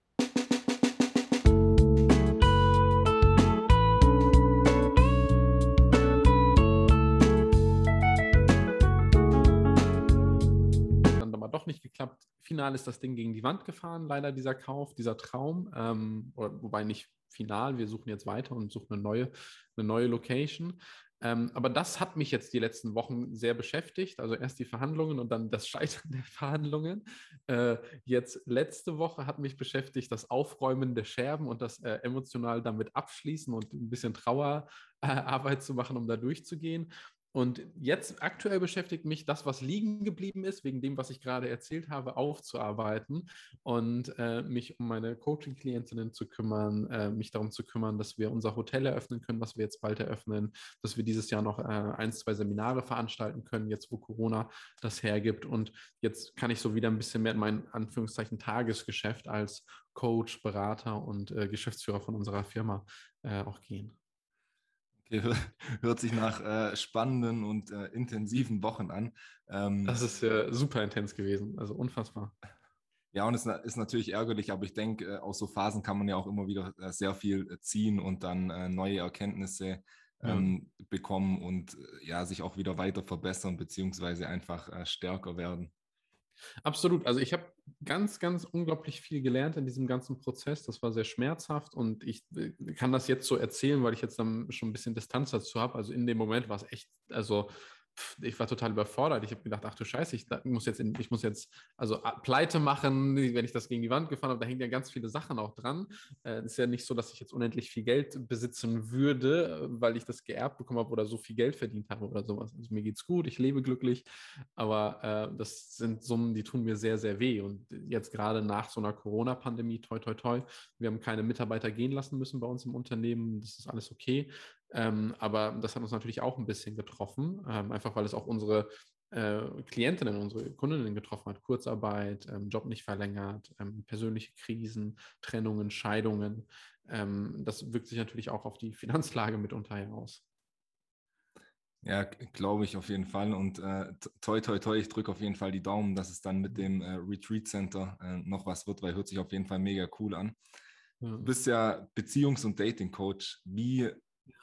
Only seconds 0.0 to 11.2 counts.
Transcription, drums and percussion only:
0.19 snare
0.36 snare
0.51 snare
0.68 snare
0.83 snare
1.00 snare
1.16 snare
1.32 snare
1.46 kick, closed hi-hat
1.78 kick, closed hi-hat
1.96 snare
2.10 snare, closed hi-hat
2.26 closed hi-hat
2.42 kick, open hi-hat
2.74 closed hi-hat
2.91 closed hi-hat
3.06 closed hi-hat
3.22 kick
3.38 snare, closed hi-hat
3.70 kick, closed hi-hat
4.02 kick, closed hi-hat
4.20 snare
4.33 kick, closed hi-hat
4.65 snare, closed hi-hat
4.82 closed hi-hat
4.97 kick, open hi-hat
5.29 closed hi-hat
5.61 closed hi-hat
5.78 kick
5.93 snare, closed hi-hat
6.25 kick, closed hi-hat
6.56 kick, closed hi-hat
6.88 kick, closed hi-hat
7.20 snare, closed hi-hat
7.37 closed hi-hat
7.52 kick, open hi-hat
7.85 closed hi-hat
8.01 closed hi-hat
8.16 closed hi-hat
8.33 kick
8.48 snare, closed hi-hat
8.80 kick, closed hi-hat
9.12 kick, closed hi-hat
9.30 snare
9.44 kick, closed hi-hat
9.76 snare, closed hi-hat
9.93 closed hi-hat
10.09 kick, closed hi-hat
10.41 closed hi-hat
10.73 closed hi-hat
11.05 snare, closed hi-hat

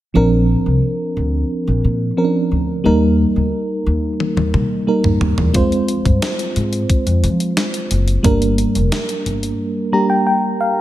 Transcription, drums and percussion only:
4.20 high tom
4.37 high tom
4.54 mid tom
5.04 mid tom
5.21 floor tom
5.38 floor tom
5.54 kick, closed hi-hat
5.72 closed hi-hat
5.88 closed hi-hat
6.06 kick, closed hi-hat
6.22 snare, closed hi-hat
6.39 closed hi-hat
6.56 closed hi-hat
6.73 closed hi-hat
6.90 kick, closed hi-hat
7.07 closed hi-hat
7.24 closed hi-hat
7.40 closed hi-hat
7.57 snare, closed hi-hat
7.74 closed hi-hat
7.91 closed hi-hat
8.08 closed hi-hat
8.24 kick, closed hi-hat
8.42 closed hi-hat
8.58 closed hi-hat
8.75 closed hi-hat
8.92 snare, closed hi-hat
9.09 closed hi-hat
9.26 closed hi-hat
9.43 closed hi-hat

